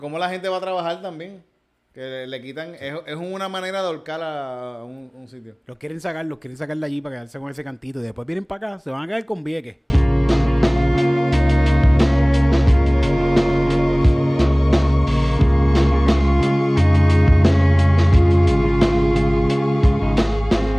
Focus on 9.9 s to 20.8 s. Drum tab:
HH |x-x-x-x-xxx-x-x-|xxx-x-x-x-x-x-o-|x-x-x-x-xxx-x-x-|xxx-x-x-x-x-x-x-|
SD |--o-o-------o--o|----o-----o-o---|--o-o-------o--o|----o-------o-o-|
BD |o----------o----|o-------o-------|o----------o----|o---------o-----|